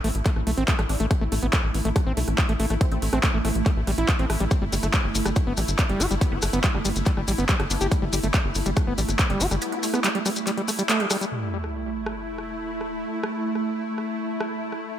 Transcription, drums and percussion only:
0.04 open hi-hat
0.15 closed hi-hat
0.26 kick, clap, closed hi-hat
0.36 cross-stick
0.47 open hi-hat
0.57 closed hi-hat
0.68 kick, clap, closed hi-hat
0.79 cross-stick, closed hi-hat
0.89 open hi-hat
1.00 closed hi-hat
1.11 kick, cross-stick, closed hi-hat
1.32 open hi-hat
1.43 closed hi-hat
1.53 kick, cross-stick, clap, closed hi-hat
1.74 open hi-hat
1.85 closed hi-hat
1.96 kick, cross-stick, closed hi-hat
2.17 open hi-hat
2.28 cross-stick, closed hi-hat
2.38 kick, clap, closed hi-hat
2.49 closed hi-hat
2.60 open hi-hat
2.70 cross-stick, closed hi-hat
2.81 kick, closed hi-hat
2.92 closed hi-hat
3.02 open hi-hat
3.13 cross-stick, closed hi-hat
3.23 kick, clap, closed hi-hat
3.45 cross-stick, open hi-hat
3.55 closed hi-hat
3.66 kick, clap, closed hi-hat
3.87 cross-stick, open hi-hat
3.98 closed hi-hat
4.09 kick, clap, closed hi-hat
4.19 closed hi-hat
4.30 cross-stick, open hi-hat
4.40 closed hi-hat
4.51 kick, closed hi-hat, maracas
4.72 open hi-hat, maracas
4.83 cross-stick, closed hi-hat, maracas
4.93 kick, clap, closed hi-hat, maracas
5.15 open hi-hat, maracas
5.26 cross-stick, closed hi-hat, maracas
5.36 kick, closed hi-hat, maracas
5.57 cross-stick, open hi-hat, maracas
5.68 closed hi-hat, maracas
5.79 kick, clap, closed hi-hat, maracas
5.89 closed hi-hat
6.00 cross-stick, open hi-hat, maracas
6.11 closed hi-hat, maracas
6.21 kick, closed hi-hat, maracas
6.42 cross-stick, open hi-hat, maracas
6.53 closed hi-hat, maracas
6.63 kick, clap, closed hi-hat, maracas
6.75 cross-stick
6.85 open hi-hat, maracas
6.96 closed hi-hat, maracas
7.06 kick, clap, closed hi-hat, maracas
7.17 cross-stick
7.28 open hi-hat, maracas
7.38 closed hi-hat, maracas
7.49 kick, clap, closed hi-hat, maracas
7.60 cross-stick, closed hi-hat
7.70 open hi-hat, maracas
7.81 closed hi-hat, maracas
7.91 kick, cross-stick, closed hi-hat, maracas
8.13 open hi-hat, maracas
8.23 closed hi-hat, maracas
8.34 kick, cross-stick, clap, closed hi-hat, maracas
8.55 open hi-hat, maracas
8.66 closed hi-hat, maracas
8.76 kick, cross-stick, closed hi-hat, maracas
8.98 open hi-hat, maracas
9.09 cross-stick, closed hi-hat, maracas
9.19 kick, clap, closed hi-hat, maracas
9.30 closed hi-hat
9.40 open hi-hat, maracas
9.51 cross-stick, closed hi-hat, maracas
9.61 closed hi-hat, maracas
9.72 closed hi-hat
9.83 open hi-hat, maracas
9.94 cross-stick, closed hi-hat, maracas
10.04 clap, closed hi-hat, maracas
10.15 closed hi-hat
10.26 cross-stick, open hi-hat, maracas
10.36 closed hi-hat, maracas
10.47 clap, closed hi-hat, maracas
10.57 closed hi-hat
10.68 cross-stick, open hi-hat, maracas
10.79 closed hi-hat, maracas
10.89 clap, closed hi-hat, maracas
11.00 closed hi-hat
11.10 cross-stick, open hi-hat, maracas
11.21 closed hi-hat, maracas
11.64 cross-stick
12.06 cross-stick
12.38 cross-stick
12.81 cross-stick
13.23 cross-stick
13.55 cross-stick
13.98 cross-stick
14.40 cross-stick
14.72 cross-stick

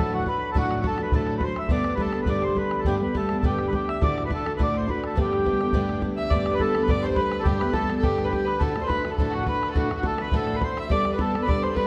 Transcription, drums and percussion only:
0.13 bodhran
0.20 bodhran
0.26 bodhran
0.55 bodhran
0.71 bodhran
0.84 bodhran
0.91 bodhran
0.98 bodhran
1.12 bodhran
1.27 bodhran
1.33 bodhran
1.41 bodhran
1.56 bodhran
1.69 bodhran
1.84 bodhran
1.98 bodhran
2.06 bodhran
2.13 bodhran
2.26 bodhran
2.42 bodhran
2.49 bodhran
2.56 bodhran
2.71 bodhran
2.85 bodhran
3.15 bodhran
3.22 bodhran
3.29 bodhran
3.43 bodhran
3.59 bodhran
3.66 bodhran
3.73 bodhran
3.89 bodhran
4.02 bodhran
4.18 bodhran
4.31 bodhran
4.38 bodhran
4.46 bodhran
4.60 bodhran
4.74 bodhran
4.82 bodhran
4.88 bodhran
5.04 bodhran
5.17 bodhran
5.33 bodhran
5.46 bodhran
5.53 bodhran
5.61 bodhran
5.73 bodhran
5.89 bodhran
5.96 bodhran
6.02 bodhran
6.18 bodhran
6.31 bodhran
6.46 bodhran
6.60 bodhran
6.67 bodhran
6.75 bodhran
6.89 bodhran
7.04 bodhran
7.11 bodhran
7.16 bodhran
7.32 bodhran
7.45 bodhran
7.61 bodhran
7.73 bodhran
7.83 bodhran
7.90 bodhran
8.03 bodhran
8.18 bodhran
8.26 bodhran
8.33 bodhran
8.48 bodhran
8.61 bodhran
8.76 bodhran
8.90 bodhran
8.97 bodhran
9.05 bodhran
9.18 bodhran
9.33 bodhran
9.39 bodhran
9.47 bodhran
9.63 bodhran
9.75 bodhran
9.91 bodhran
10.03 bodhran
10.11 bodhran
10.18 bodhran
10.32 bodhran
10.47 bodhran
10.54 bodhran
10.61 bodhran
10.77 bodhran
10.90 bodhran
11.05 bodhran
11.19 bodhran
11.27 bodhran
11.35 bodhran
11.49 bodhran
11.63 bodhran
11.70 bodhran
11.76 bodhran

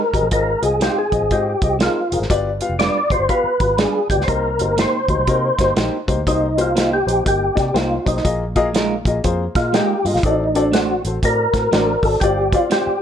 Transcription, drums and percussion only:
0.14 kick, closed hi-hat
0.31 kick, closed hi-hat
0.63 closed hi-hat
0.81 snare, closed hi-hat
1.12 kick, closed hi-hat
1.31 kick, closed hi-hat
1.62 kick, closed hi-hat
1.80 snare, closed hi-hat
2.12 closed hi-hat
2.22 snare
2.30 kick, closed hi-hat
2.61 closed hi-hat
2.80 snare, closed hi-hat
3.10 kick, closed hi-hat
3.29 kick, closed hi-hat
3.60 kick, closed hi-hat
3.78 snare, closed hi-hat
4.10 kick, closed hi-hat
4.21 snare
4.28 kick, closed hi-hat
4.59 closed hi-hat
4.78 snare, closed hi-hat
5.08 kick, closed hi-hat
5.27 kick, closed hi-hat
5.59 kick, snare, closed hi-hat
5.77 snare, closed hi-hat
6.08 kick, closed hi-hat
6.27 kick, closed hi-hat
6.58 closed hi-hat
6.77 snare, closed hi-hat
7.08 closed hi-hat
7.26 kick, closed hi-hat
7.57 kick, snare, closed hi-hat
7.76 snare, closed hi-hat
8.06 kick, closed hi-hat
8.17 snare
8.25 kick, closed hi-hat
8.56 kick, closed hi-hat
8.75 snare, closed hi-hat
9.05 kick, closed hi-hat
9.24 kick, closed hi-hat
9.55 kick, snare, closed hi-hat
9.74 snare, closed hi-hat
10.06 open hi-hat
10.16 snare
10.23 kick, closed hi-hat
10.55 closed hi-hat
10.73 snare, closed hi-hat
11.05 closed hi-hat
11.23 kick, closed hi-hat
11.54 kick, snare, closed hi-hat
11.73 snare, closed hi-hat
12.03 kick, open hi-hat
12.21 kick, closed hi-hat
12.53 kick, closed hi-hat
12.71 snare, closed hi-hat

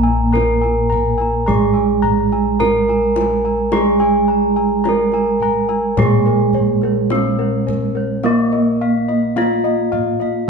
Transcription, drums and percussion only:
0.09 kendang slap
0.35 kendang high
0.64 kendang slap
0.92 kendang low
1.20 kendang slap
1.49 kendang low
1.76 kendang slap
2.04 kendang low
2.32 kendang slap
2.61 kendang high, kendang low
2.88 kendang slap
3.16 kendang high
3.72 kendang high
4.00 kendang slap
4.57 kendang slap
4.85 kendang high
5.12 kendang slap
5.40 kendang low
5.69 kendang slap
5.97 kendang high, kendang low
6.26 kendang slap
6.53 kendang low
6.82 kendang slap
7.10 kendang high
7.68 kendang low
8.23 kendang high
8.53 kendang slap
9.09 kendang slap
9.37 kendang high
9.65 kendang slap
9.93 kendang low
10.21 kendang slap

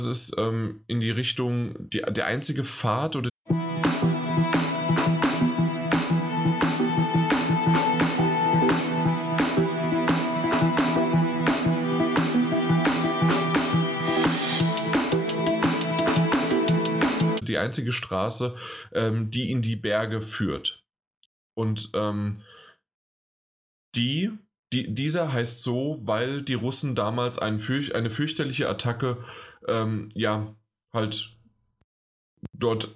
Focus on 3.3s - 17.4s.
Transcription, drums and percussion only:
3.85 snare
4.54 snare
4.98 snare
5.23 snare
5.93 snare
6.62 snare
7.32 snare
7.75 snare
8.01 snare
8.70 snare
9.40 snare
10.09 snare
10.52 snare
10.78 snare
11.48 snare
12.17 snare
12.86 snare
13.30 snare
13.56 snare
14.25 snare
14.60 closed hi-hat
14.77 closed hi-hat
14.95 snare, closed hi-hat
15.12 closed hi-hat
15.29 closed hi-hat
15.47 closed hi-hat
15.64 snare, closed hi-hat
15.81 closed hi-hat
15.99 closed hi-hat
16.07 snare
16.16 closed hi-hat
16.33 snare, closed hi-hat
16.51 closed hi-hat
16.68 closed hi-hat
16.85 closed hi-hat
17.03 snare, closed hi-hat
17.20 closed hi-hat
17.37 closed hi-hat

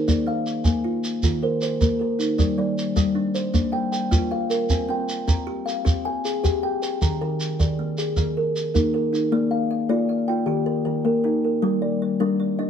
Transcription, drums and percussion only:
0.08 shekere
0.46 shekere
0.65 shekere
1.04 shekere
1.23 shekere
1.61 shekere
1.81 shekere
2.20 shekere
2.39 shekere
2.78 shekere
2.97 shekere
3.35 shekere
3.54 shekere
3.93 shekere
4.12 shekere
4.51 shekere
4.70 shekere
5.09 shekere
5.28 shekere
5.68 shekere
5.86 shekere
6.25 shekere
6.45 shekere
6.83 shekere
7.02 shekere
7.40 shekere
7.60 shekere
7.98 shekere
8.17 shekere
8.56 shekere
8.75 shekere
9.14 shekere

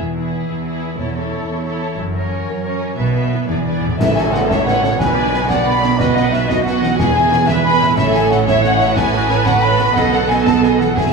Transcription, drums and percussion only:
4.00 concert bass drum, snare, crash, tam-tam
4.18 snare
4.34 snare
4.51 concert bass drum, snare
4.68 snare
4.84 snare
5.00 concert bass drum, snare
5.34 snare
5.50 concert bass drum, snare
5.83 snare
6.00 concert bass drum, snare
6.17 snare
6.33 snare
6.50 concert bass drum, snare
6.67 snare
6.83 snare
7.00 concert bass drum, snare
7.33 snare
7.48 concert bass drum, snare
7.81 snare
7.98 concert bass drum, snare, crash
8.14 snare
8.31 snare
8.48 concert bass drum, snare
8.64 snare
8.80 snare
8.96 concert bass drum, snare
9.30 snare
9.46 concert bass drum, snare
9.79 snare
9.96 concert bass drum, snare
10.13 snare
10.30 snare
10.47 concert bass drum, snare
10.63 snare
10.80 snare
10.97 concert bass drum, snare

